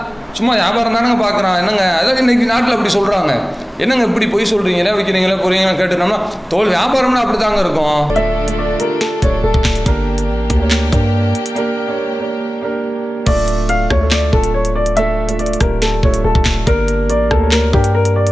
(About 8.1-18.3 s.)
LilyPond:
<<
  \new Staff \with { instrumentName = "Upright piano" } { \time 4/4 \key d \minor \tempo 4 = 141 e''4 d''8 bes'8 a'8 cis''8 a'4 | r1 | r1 | d''4 f''8 cis''8 d''8 a'8 cis''8 d''8 |
e''4 d''8 bes'8 a'8 cis''8 a'4 | bes'4 d''8 a'8 bes'8 g'8 bes'8 d''8 | }
  \new Staff \with { instrumentName = "Grand piano" } { \time 4/4 \key d \minor <a d' f' a'>8 r16 <a d' f' a'>8 r16 <a d' f' g'>8. r16 <a d' f' a'>4~ <a d' f' a'>16 r16 | <bes d' g' bes'>4~ <bes d' g' bes'>16 r8 <bes d' g' cis''>8 r16 <bes d' g' bes'>4~ <bes d' g' bes'>16 r16 | <bes d' g' bes'>8 r16 <bes d' g' cis''>8 r16 <bes d' g' bes'>8. r16 <bes d' g' bes'>4~ <bes d' g' bes'>16 r16 | <a d' f' a'>4~ <a d' f' a'>16 r8 <a d' f' a'>8 r16 <a d' f' a'>4~ <a d' f' a'>16 r16 |
<a d' f' a'>8 r16 <a d' f' a'>8 r16 <a d' f' g'>8. r16 <a d' f' a'>4~ <a d' f' a'>16 r16 | <bes d' g' bes'>4~ <bes d' g' bes'>16 r8 <bes d' g' cis''>8 r16 <bes d' g' bes'>4~ <bes d' g' bes'>16 r16 | }
  \new Staff \with { instrumentName = "String section" } { \time 4/4 \key d \minor <d d' f' a'>1 | <bes g'>1~ | <bes g'>1 | r1 |
r1 | r1 | }
  \new Staff \with { instrumentName = "808-style bass" } { \clef bass \time 4/4 \key d \minor d,,4. r4 d,,8 d,,16 d,,16 d,,8 | g,,4 a,,8 d,4 g,4 r8 | r1 | d,,4. d,4 d,,4.~ |
d,,4. d,,4 d,,8 d,,16 d,,16 d,,8 | g,,4 a,,8 d,4 g,4. | }
  \new DrumStaff \with { instrumentName = "Drums" } \drummode { \time 4/4 hh8. hh16 r8 hh8 <hh sn>8 <hh bd>8 r16 bd16 <hc hh bd sn>16 hh16 | <hh bd>8. hh16 r8 <hh bd>8 <hc hh sn>8 <hh bd>8 r8 hh16 hh16 | hh4 r4 r4 r4 | <cymc hh bd>8 hh8 hh8 <bd ss>8 <hc hh sn>8 bd16 hh16 r16 hh8 hh16 |
hh8. hh16 \tuplet 3/2 { hh16 hh16 hh16 <hh bd ss>16 r16 r16 } <hh sn>8 bd16 hh16 r16 bd16 <hc hh bd sn>8 | <hh bd>8 hh8 hh8 <bd ss>8 <hc hh sn>8 bd16 hh16 r16 hh8 hh16 | }
>>